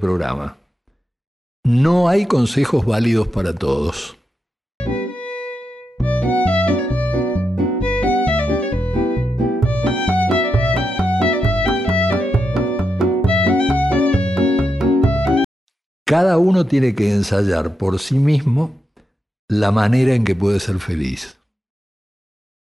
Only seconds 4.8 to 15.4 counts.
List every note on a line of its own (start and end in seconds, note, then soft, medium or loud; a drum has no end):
4.80 4.91 A#1 medium
4.85 5.04 G3 medium
4.85 5.04 B3 medium
4.85 5.05 D4 medium
4.85 5.05 G4 medium
4.85 5.08 B4 medium
5.10 5.73 B4 medium
6.00 6.27 B1 loud
6.00 6.23 D5 medium
6.22 6.41 F#3 medium
6.22 6.41 B3 medium
6.22 6.42 D4 medium
6.22 6.42 F#4 medium
6.22 6.49 F#5 medium
6.45 6.72 F#2 medium
6.45 6.69 E5 loud
6.66 6.86 F#3 medium
6.66 6.86 B3 medium
6.66 6.87 D4 medium
6.66 6.87 F#4 medium
6.66 6.80 D5 medium
6.79 6.89 C#5 medium
6.90 7.17 B1 medium
6.90 7.32 D5 medium
7.13 7.32 F#3 medium
7.13 7.32 B3 medium
7.13 7.32 D4 medium
7.13 7.32 F#4 medium
7.35 7.63 F#2 medium
7.57 7.77 F#3 medium
7.57 7.77 B3 medium
7.57 7.77 D4 medium
7.57 7.77 F#4 medium
7.80 8.08 G1 medium
7.80 8.04 B4 loud
8.02 8.21 G3 medium
8.02 8.21 B3 medium
8.02 8.22 D4 medium
8.02 8.22 G4 medium
8.02 8.29 F#5 medium
8.27 8.54 D2 medium
8.27 8.40 E5 loud
8.39 8.64 D5 medium
8.47 8.67 G3 medium
8.47 8.67 B3 medium
8.47 8.68 D4 medium
8.47 8.68 G4 medium
8.62 8.74 C#5 medium
8.72 8.99 E1 medium
8.72 9.17 B4 medium
8.93 9.13 G3 medium
8.93 9.13 B3 medium
8.93 9.13 E4 medium
8.93 9.14 G4 medium
9.17 9.44 B1 medium
9.38 9.58 G3 medium
9.38 9.58 B3 medium
9.38 9.58 E4 medium
9.38 9.59 G4 medium
9.62 9.89 B1 medium
9.62 9.88 D5 medium
9.62 darbuka dum medium
9.75 darbuka tek soft
9.83 10.02 F#3 medium
9.83 10.03 B3 medium
9.83 10.03 D4 medium
9.83 10.03 F#4 medium
9.83 10.10 G5 medium
9.87 darbuka tek medium
9.98 darbuka tek soft
10.07 10.35 F#2 medium
10.07 10.31 F#5 loud
10.07 darbuka tek medium
10.21 darbuka tek soft
10.27 10.47 F#3 medium
10.27 10.48 B3 medium
10.27 10.48 D4 medium
10.27 10.49 F#4 medium
10.27 darbuka tek medium
10.31 10.45 E5 medium
10.43 10.46 D5 medium
10.43 10.50 E5 medium
10.48 10.53 D5 medium
10.53 10.80 B1 medium
10.53 10.78 E5 loud
10.53 darbuka dum medium
10.66 darbuka tek soft
10.73 10.93 F#3 medium
10.73 10.94 B3 medium
10.73 10.94 D4 medium
10.73 10.94 F#4 medium
10.73 11.00 G5 medium
10.73 darbuka tek medium
10.88 darbuka tek soft
10.98 11.26 F#2 medium
10.98 11.23 F#5 medium
10.98 darbuka tek medium
11.10 darbuka tek soft
11.19 11.38 F#3 medium
11.19 11.39 B3 medium
11.19 11.39 D4 medium
11.19 11.39 F#4 medium
11.19 11.35 E5 loud
11.19 darbuka tek medium
11.33 11.42 D5 medium
11.43 11.70 G1 loud
11.43 11.67 E5 medium
11.43 darbuka dum medium
11.56 darbuka tek soft
11.64 11.84 G3 medium
11.64 11.84 B3 medium
11.64 11.84 D4 medium
11.64 11.85 G4 medium
11.64 11.87 G5 medium
11.64 darbuka tek medium
11.79 darbuka tek soft
11.87 12.15 F#2 medium
11.87 12.12 E5 loud
11.87 darbuka tek medium
12.01 darbuka tek soft
12.09 12.29 G3 medium
12.09 12.29 B3 medium
12.09 12.29 D4 medium
12.09 12.29 G4 medium
12.09 12.20 D5 medium
12.09 darbuka tek medium
12.20 12.34 C#5 medium
12.20 12.21 D5 medium
12.32 12.61 B1 loud
12.32 13.00 D5 medium
12.32 darbuka dum loud
12.46 darbuka tek soft
12.54 12.73 F#3 medium
12.54 12.74 B3 medium
12.54 12.74 D4 medium
12.54 12.74 F#4 medium
12.54 darbuka tek medium
12.67 darbuka tek soft
12.79 13.06 F#2 medium
12.79 darbuka tek medium
12.99 13.19 F#3 medium
12.99 13.19 B3 medium
12.99 13.19 D4 medium
12.99 13.19 F#4 medium
12.99 darbuka tek medium
13.14 darbuka tek soft
13.24 13.51 F#2 medium
13.24 13.51 E5 loud
13.24 darbuka dum medium
13.36 darbuka tek soft
13.44 13.64 F#3 medium
13.44 13.64 A#3 medium
13.44 13.64 C#4 medium
13.44 13.65 F#4 medium
13.44 darbuka tek medium
13.49 13.61 F#5 medium
13.59 13.71 G5 loud
13.59 darbuka tek soft
13.68 13.96 C#2 medium
13.68 13.94 F#5 loud
13.68 darbuka tek medium
13.89 14.09 F#3 medium
13.89 14.09 A#3 medium
13.89 14.09 C#4 medium
13.89 14.10 F#4 medium
13.89 14.14 D5 loud
13.89 darbuka tek medium
14.13 14.41 F#2 loud
14.13 14.81 C#5 medium
14.13 darbuka dum medium
14.26 darbuka tek soft
14.36 14.55 F#3 medium
14.36 14.55 A#3 medium
14.36 14.55 C#4 medium
14.36 14.56 F#4 medium
14.36 darbuka tek medium
14.49 darbuka tek soft
14.59 14.86 C#2 medium
14.59 darbuka tek medium
14.80 15.00 F#3 medium
14.80 15.00 A#3 medium
14.80 15.00 C#4 medium
14.80 15.01 F#4 medium
14.80 darbuka tek medium
14.92 darbuka tek soft
15.03 15.32 C#2 medium
15.03 15.27 E5 medium
15.03 darbuka dum medium
15.16 darbuka tek soft
15.25 15.44 G3 medium
15.25 15.44 C#4 medium
15.25 15.44 E4 medium
15.25 15.44 G4 medium
15.25 15.39 F#5 medium
15.25 darbuka tek medium
15.37 15.44 G5 loud
15.37 darbuka tek soft